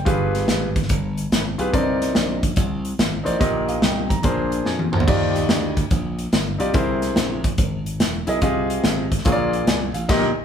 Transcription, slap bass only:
0.06 G1
0.48 G#1
0.90 G1
1.32 G#1
1.59 B1
1.73 C2
2.15 A#1
2.57 C2
2.99 G#1
3.26 A1
3.41 A#1
3.82 C2
4.24 A#1
4.66 F2
4.94 D2
5.08 D#2
5.49 D2
5.91 A#1
6.32 G1
6.60 B1
6.74 C2
7.16 A#1
7.58 G#1
8.00 E1
8.27 B1
8.42 C2
8.84 G#1
9.25 A#1
9.67 C2
9.95 A1
10.09 A#1

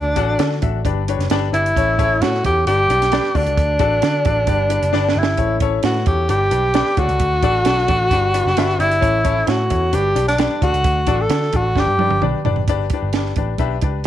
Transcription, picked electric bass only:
Already playing: D2
0.16 A1
0.39 D3
0.63 A1
0.85 G1
1.19 F#1
1.30 G1
1.53 G1
1.76 A1
2.21 A2
2.44 E2
2.66 G1
2.89 B1
3.35 D2
3.46 C#2
3.57 D2
3.80 A1
4.03 D3
4.26 A1
4.47 G1
4.82 F#1
4.94 G1
5.15 G1
5.38 A1
5.84 A2
6.07 E2
6.29 G1
6.51 B1
6.98 D2
7.08 C#2
7.20 D2
7.42 A1
7.66 B1
7.89 A1
8.11 G1
8.45 F#1
8.57 G1
8.79 G1
9.03 A1
9.48 A2
9.71 E2
9.93 G1
10.16 B1
10.62 D2
10.73 C#2
10.85 D2
11.07 A1
11.29 D3
11.53 A1
11.76 G1
11.87 G2
11.98 G2
12.11 G1
12.23 B1
12.45 F#1
12.68 G1
13.02 G1
13.37 A1
13.58 B1
13.82 C#2

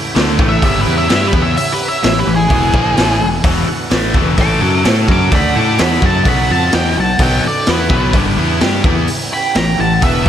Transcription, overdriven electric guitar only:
0.15 D3 A3 D4
0.39 A2 E3 A3
0.62 G2 D3 G3
0.85 E3 B3 E4
1.09 G3 D4 G4
1.32 E3 B3 E4
2.03 A2 E3
2.27 A2 E3
2.50 E2 B2 E3
2.73 A#2 F3 A#3
2.97 A2 E3 A3
3.20 E2 B2
3.44 E2 B2 E3
3.67 muted overdriven electric guitar stroke
3.90 A2 E3 A3
4.14 E2 B2 E3
4.37 A2 E3 A3
4.61 F#3 C#4 F#4
4.84 A3 E4 A4
5.07 F#3 C#4 F#4
5.32 D3 A3 D4
5.55 A3 E4 A4
5.79 E3 B3 E4
6.03 F#3 C#4 F#4
6.26 B2 F#3 B3
6.50 F3 C4 F4
6.73 E3 B3 E4
6.96 B2 F#3
7.20 B2 F#3 B3
7.45 muted overdriven electric guitar stroke
7.68 E3 B3 E4
7.90 B2 F#3 B3
8.13 G2 D3 G3
8.37 E3 B3 E4
8.61 G3 D4 G4
8.83 E3 B3 E4
9.55 A2 E3
9.78 A2 E3
10.02 E2 B2 E3

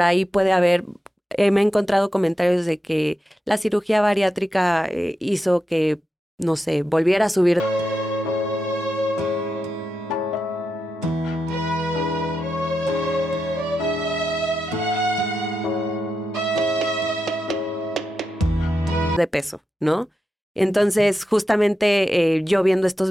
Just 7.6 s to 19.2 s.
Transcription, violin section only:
Already playing: C#5
8.26 C#5
11.49 B4
12.42 C#5
13.57 D5
13.80 E5
14.74 F#5
16.34 E5
18.89 B4

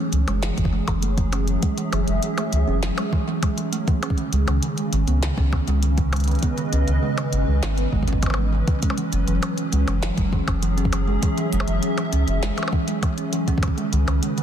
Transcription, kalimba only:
0.13 E3
0.28 G#3
0.43 E3
0.58 E3
0.73 G#3
0.88 E3
1.03 A3
1.18 E3
1.33 C#4
1.48 E3
1.63 G#3
1.78 E3
1.93 E3
2.08 G#3
2.23 E3
2.38 A3
2.53 E3
2.68 C#4
2.83 E3
2.98 G#3
3.13 E3
3.28 E3
3.43 G#3
3.58 E3
3.73 A3
3.88 E3
4.03 C#4
4.18 D#3
4.33 G#3
4.48 D#3
4.63 D#3
4.78 G#3
4.93 D#3
5.08 B3
5.23 D#3
5.38 C#4
5.53 D#3
5.68 G#3
5.83 D#3
5.98 D#3
6.13 G#3
6.28 D#3
6.43 B3
6.58 D#3
6.73 C#4
6.88 D#3
7.03 G#3
7.18 D#3
7.33 D#3
7.48 G#3
7.63 D#3
7.78 B3
7.93 G#3
8.08 C#4
8.23 E3
8.38 G#3
8.53 E3
8.68 E3
8.83 G#3
8.98 E3
9.13 C#4
9.28 E3
9.43 C#4
9.58 E3
9.73 G#3
9.88 E3
10.03 E3
10.18 G#3
10.33 E3
10.48 C#4
10.63 E3
10.78 C#4
10.93 E3
11.08 G#3
11.23 E3
11.38 E3
11.53 G#3
11.68 E3
11.83 C#4
11.98 E3
12.13 C#4
12.28 E3
12.43 G#3
12.58 E3
12.73 E3
12.88 G#3
13.03 E3
13.18 C#4
13.33 E3
13.48 C#4
13.63 D#3
13.78 G#3
13.93 D#3
14.08 D#3
14.23 G#3
14.38 D#3

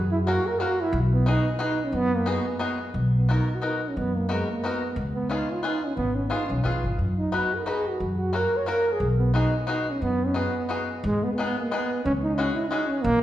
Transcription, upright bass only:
Already playing: F#2
0.93 B1
1.92 F#2
2.94 B1
3.97 F#2
4.96 C#2
5.97 G#1
6.50 B1
6.65 A#1
6.84 G#1
6.99 F#2
8.00 F#2
9.00 B1
10.02 F#2
11.04 G#2
12.05 C#2
13.04 A#1

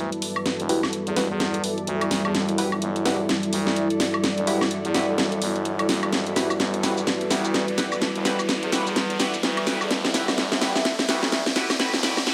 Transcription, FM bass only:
Already playing: D2
0.60 E1
1.07 E2
1.16 E1
1.30 E2
1.87 D2
2.25 E2
2.35 E1
2.82 G1
3.53 D2
4.38 E1
4.85 E2
4.94 E1
5.08 E1
5.42 G1
5.89 F#1
6.13 E1
6.60 G1
7.31 D2
8.15 E1
8.63 E2
8.72 E1
8.86 E2
9.43 D2
9.81 E2
9.90 E1
10.38 G1
11.08 D2
11.93 E1

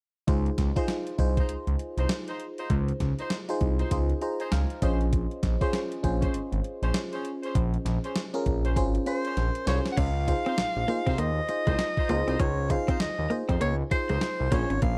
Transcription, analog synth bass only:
0.28 C#2
0.58 C#2
1.19 C2
1.49 C#2
1.67 C#2
1.97 C2
2.70 C#2
3.00 C#2
3.61 C2
3.91 C#2
4.52 C#2
4.82 A#1
5.43 A#1
6.04 A#1
6.34 G#1
6.52 G#1
6.82 A#1
7.55 A#1
7.85 A#1
8.46 A#1
8.76 G#1
9.37 A#1
9.67 C2
9.97 C#2
10.58 A#1
10.76 A#1
11.07 C2
11.18 D#2
11.67 C2
12.09 C#2
12.28 C2
12.40 C#2
13.00 D#2
13.19 D#2
13.49 F2
13.61 C#2
14.10 C#2
14.40 C2
14.52 A#1
14.70 G#1
14.82 A#1

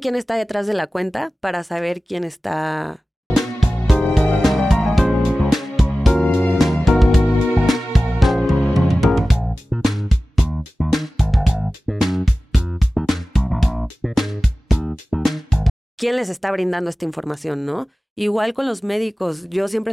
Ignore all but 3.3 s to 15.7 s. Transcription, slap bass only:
3.63 A#1
3.90 F1
4.17 G#1
4.44 C2
4.71 A1
4.98 A#1
5.39 C#2
5.79 C#2
6.06 D#2
6.33 F#2
6.60 D#2
6.87 G#1
7.56 G#1
7.95 A#1
8.22 A#1
8.50 C#2
8.76 F2
9.04 A1
9.30 A#1
9.72 A#2
9.84 G#2
10.38 D#2
10.80 D#2
10.92 D#3
11.19 G#1
11.34 G1
11.46 G#1
11.88 G#2
12.00 F#2
12.55 F2
12.96 D#2
13.09 F2
13.36 C2
13.50 A1
13.63 A#1
14.04 A#2
14.17 G#2
14.71 D#2
15.12 D#2
15.25 D#3
15.52 G#1
15.66 G1

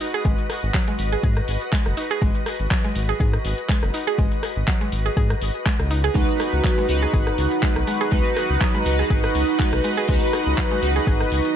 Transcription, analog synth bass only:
0.25 G#1
0.63 G#1
0.99 G#1
1.23 G#2
1.48 G#1
1.86 F#1
2.22 G#1
2.60 G#1
2.96 G#1
3.20 G#2
3.45 G#1
3.83 F#1
4.18 G#1
4.56 G#1
4.92 G#1
5.17 G#2
5.42 G#1
5.79 C#2
6.15 C#2
6.53 C#2
6.89 C#2
7.14 G#1
7.38 C#2
7.76 B1
8.12 C#2
8.50 C#2
8.86 C#2
9.10 G#1
9.35 C#2
9.73 B1
10.09 C#2
10.47 C#2
10.82 C#2
11.07 G#1
11.32 C#2

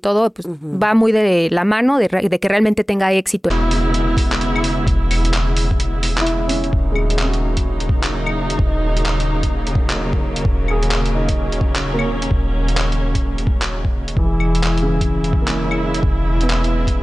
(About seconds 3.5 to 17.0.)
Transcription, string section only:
Already playing: C#3 G#3 B3 E4
6.73 C#3 F#3 A#3 D#4
10.45 C#4
14.17 C#3 G#3 E4

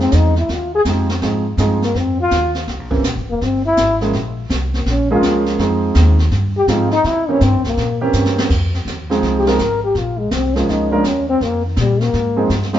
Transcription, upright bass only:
Already playing: F2
0.12 E2
0.49 D#2
0.85 F2
1.22 G#2
1.57 G2
1.95 F2
2.31 D#2
2.68 C2
2.79 A#1
2.92 G1
3.03 A#1
3.16 G1
3.29 E1
3.41 G1
3.77 G#1
4.13 A#1
4.50 C2
4.85 A#1
5.22 C#2
5.58 F2
5.96 D#2
6.31 G2
6.67 G#2
7.04 C3
7.41 G2
7.53 E2
7.65 C2
7.77 A#2
8.13 G2
8.50 F2
8.85 D#2
9.22 C2
9.59 G#1
9.95 A#1
10.31 C2
10.67 C#2
11.04 D#2
11.41 F2
11.77 A#2
12.14 G#2
12.50 G2

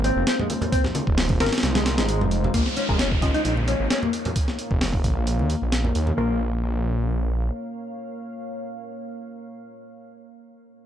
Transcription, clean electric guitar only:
0.04 C4
0.27 C4
0.39 G#3
0.72 C4
1.75 G#3
1.98 G#3
2.09 G#3
2.54 A#3
2.77 C#4
2.89 G#3
2.99 C#4
3.34 D#4
3.45 D#4
3.68 C#4
3.90 C#4
4.03 A#3
6.18 A#3

